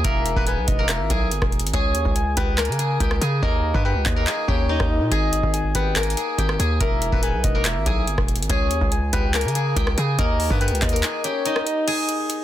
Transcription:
Already playing: D#4 G#4 G#5
0.04 E1 A#3 A#4 E5, kick, closed hi-hat
0.26 closed hi-hat
0.36 D#1 B3 B4, kick
0.47 B3 B4 G#5, closed hi-hat
0.57 B1
0.68 E1 D#5, kick, closed hi-hat
0.79 A#3 A#4
0.89 E5, cross-stick, clap, closed hi-hat
0.99 G#1
1.10 B1 G#4 G#5, kick, closed hi-hat
1.31 G1, closed hi-hat
1.42 E1, kick, cross-stick
1.52 closed hi-hat
1.59 G#1, closed hi-hat
1.67 closed hi-hat
1.73 C#2 G#4 C#5 G#5, kick, closed hi-hat
1.95 D#2, closed hi-hat
2.05 C#2, kick
2.16 G#5, closed hi-hat
2.37 C#2 B3 B4 G5, kick, closed hi-hat
2.58 A#3 A#4 G#5, cross-stick, clap, closed hi-hat
2.65 C#3, closed hi-hat
2.72 closed hi-hat
2.79 G#4 G#5, closed hi-hat
3.00 C#2 G4 G5, kick, closed hi-hat
3.11 cross-stick
3.21 C#3 G#4 G#5, closed hi-hat
3.42 D#2 A#3 A#4 D#5, kick
3.74 G2 B3 B4, kick
3.85 B3 B4 G5
3.95 C#2
4.06 D#2 D#5, kick, clap
4.16 A#3 A#4
4.27 G#4 G#5, clap
4.48 D#2 G4 C#5 G5, kick
4.69 D#4 D#5
4.80 D#2, kick, cross-stick
4.90 D#5
5.01 A#2
5.11 G#1 G#4 D#5 G#5, kick, closed hi-hat
5.33 closed hi-hat
5.43 G#1, kick
5.54 G#5, closed hi-hat
5.75 G#1 B3 B4 G5, kick, closed hi-hat
5.96 A#3 A#4 G#5, cross-stick, clap, closed hi-hat
6.03 closed hi-hat
6.10 closed hi-hat
6.17 G#4 G#5, closed hi-hat
6.38 G#1 G4 G5, kick, closed hi-hat
6.49 cross-stick
6.59 D#2 G#4 G#5, closed hi-hat
6.80 E1 A#3 A#4 E5, kick, closed hi-hat
7.02 closed hi-hat
7.12 D#1 B3 B4, kick
7.23 B3 B4 G#5, closed hi-hat
7.33 B1
7.44 E1 D#5, kick, closed hi-hat
7.55 A#3 A#4
7.65 E5, cross-stick, clap, closed hi-hat
7.76 G#1
7.86 B1 G#4 G#5, kick, closed hi-hat
8.07 G1, closed hi-hat
8.18 E1, kick, cross-stick
8.28 closed hi-hat
8.36 G#1, closed hi-hat
8.43 closed hi-hat
8.50 C#2 G#4 C#5 G#5, kick, closed hi-hat
8.71 D#2, closed hi-hat
8.81 C#2, kick
8.92 G#5, closed hi-hat
9.13 C#2 B3 B4 G5, kick, closed hi-hat
9.34 A#3 A#4 G#5, cross-stick, clap, closed hi-hat
9.41 C#3, closed hi-hat
9.48 closed hi-hat
9.55 G#4 G#5, closed hi-hat
9.76 C#2 G4 G5, kick, closed hi-hat
9.87 cross-stick
9.97 C#3 G#4 G#5, closed hi-hat
10.19 D#2 A#3 A#4 D#5, kick, closed hi-hat
10.40 open hi-hat
10.50 G2 B3 B4, kick
10.61 B3 B4 G5, closed hi-hat
10.68 C#2, closed hi-hat
10.75 closed hi-hat
10.82 D#2 D#5, kick, clap, closed hi-hat
10.89 A#4, closed hi-hat
10.93 A#3, closed hi-hat
11.03 G#4 G#5, clap, closed hi-hat
11.24 G4 C#5 G5, closed hi-hat
11.46 D#4 D#5, closed hi-hat
11.56 cross-stick
11.66 D#5, closed hi-hat
11.87 G#4 G#5, closed hi-hat, crash
12.09 closed hi-hat
12.30 closed hi-hat

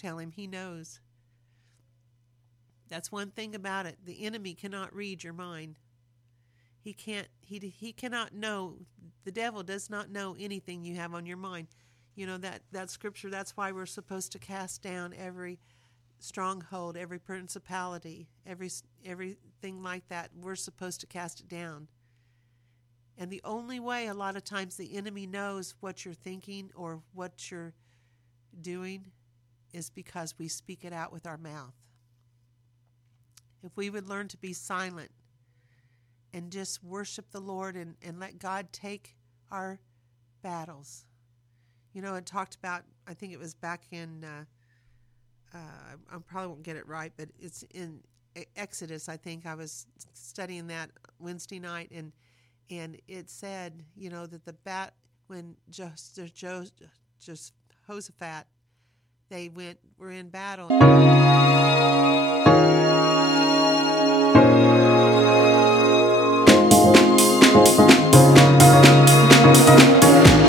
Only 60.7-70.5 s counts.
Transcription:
Already playing: C4 G#4 D#5 F5
60.81 C#3 C#4 D#4 F4 A#4 C#5 F5 D#6
61.01 A#4
62.46 D#3 C#4 D#4 F4 G#4 C#5 G#5 F6
62.66 G#4
64.35 A#2 A#3 C#4 D#4 F4 G#4 A#4 C5 D#6
64.82 A#4
65.02 C6
66.47 G#3 C4 D#4 F4 G#4 C5 F5 C6, snare, riser
66.71 G#3 D#4 F4 G#4 F5, open hi-hat
66.84 G#3 D#4 F4 G#4 C5
66.95 snare
67.18 open hi-hat
67.27 F5
67.42 snare
67.55 G#3 D#4 F4 G#4 C5
67.66 open hi-hat
67.78 G#3 D#4 F4 G#4 D#5
67.89 snare
68.13 C#3 D#4 F4 G#4 C5, open hi-hat
68.36 C#3 C#4 D#4 F4 A#4 C#5 F5 D#6, snare
68.60 C#3 D#4 F4 A#4 F5, open hi-hat
68.67 A#4
68.73 C#3 D#4 F4 A#4 C#5
68.84 snare
69.07 open hi-hat
69.31 snare
69.44 C#3 D#4 F4 A#4 C#5
69.55 open hi-hat
69.67 C#3 D#4 F4 A#4 D#5, open hi-hat
69.78 snare
70.02 D#3 D#4 F4 G#4 C#5 G#5 F6, open hi-hat
70.25 D#3 D#4 F4 G#4 C#5, kick, snare

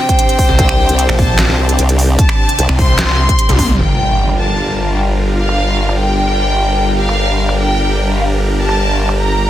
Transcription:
Already playing: C3 C4 D4 G4 C5 G5
0.09 kick, closed hi-hat
0.19 closed hi-hat
0.29 closed hi-hat
0.39 kick, open hi-hat
0.49 C2
0.59 C2 G5, kick, closed hi-hat
0.69 finger snap
0.89 C2, closed hi-hat
0.99 closed hi-hat
1.09 A#1, finger snap
1.19 A5, kick, open hi-hat
1.39 snare, clap, closed hi-hat
1.49 C2
1.69 C4 G4 C5, closed hi-hat
1.79 C2 G5, closed hi-hat
1.89 closed hi-hat
1.99 open hi-hat
2.19 A5, kick, closed hi-hat
2.29 finger snap
2.49 closed hi-hat
2.59 C2, closed hi-hat
2.69 C2, finger snap
2.79 C4 G4 C5 C6, kick, open hi-hat
2.99 snare, clap, closed hi-hat
3.29 kick, closed hi-hat
3.39 closed hi-hat
3.49 C2, closed hi-hat, high tom
3.59 kick, open hi-hat, mid tom
3.69 mid tom
3.79 G1 G3 D4 F4 A#4 G5, impact
3.89 finger snap
4.29 finger snap
4.39 A5
4.99 G5
5.39 F5
5.49 finger snap
5.89 finger snap
5.99 G5
6.99 G4 F5
7.09 finger snap
7.49 finger snap
7.59 G5
8.19 F5
8.59 A5
8.69 finger snap
9.09 finger snap
9.19 A#5

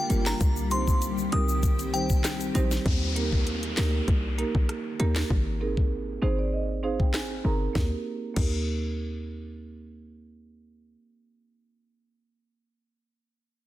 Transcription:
Already playing: D3 G3 A#3 F4
0.10 G1 A#3 D4 F4 G4 A#4, closed hi-hat, shaker
0.26 A#5, snare, clap, shaker
0.41 C2 D#3 C4 G4, kick, closed hi-hat, shaker
0.56 shaker
0.71 G3 C4 D#4 G4 C5 C6, closed hi-hat, shaker
0.88 kick, shaker
1.02 closed hi-hat, shaker
1.18 shaker
1.32 C2 G3 C4 D#4 G4 A#4 D#6, closed hi-hat
1.49 shaker
1.63 kick, closed hi-hat, shaker
1.79 closed hi-hat, shaker
1.93 G3 C4 D#4 G4 C5 G5, closed hi-hat, shaker
2.10 kick, shaker
2.24 cross-stick, snare, clap, closed hi-hat, shaker
2.40 closed hi-hat, shaker
2.54 A#1 G3 C4 D#4 G4 C5, closed hi-hat, shaker
2.71 snare, shaker
2.86 D#2, kick, closed hi-hat, downlifter
3.16 A#3 D#4 G4 A#4, closed hi-hat
3.33 kick
3.47 closed hi-hat
3.63 closed hi-hat
3.77 D2 A#3 D#4 G4 A#4, snare, clap, closed hi-hat
4.08 C2, kick, closed hi-hat
4.38 A#3 D#4 G4 A#4, closed hi-hat
4.55 A#1, kick
4.69 cross-stick, closed hi-hat
4.99 D#2 A#3 D#4 G4 A#4, closed hi-hat
5.16 snare, clap
5.30 G#1, kick
5.60 C4 D#4 G#4 A#4
5.77 kick
6.22 G#1 C4 D#4 G#4 C5
6.39 D5
6.53 D#5
6.83 C4 D#4 G#4 C5 F5
7.00 G5, kick
7.14 G#5, cross-stick, snare, clap
7.44 G1 C4 D#4 G#4 A#4 A#5
7.73 D#2 A#3 D#4 G4, kick, snare
7.78 A#4
8.34 D#2 A#3 D#4 G4, kick, crash
8.39 A#4

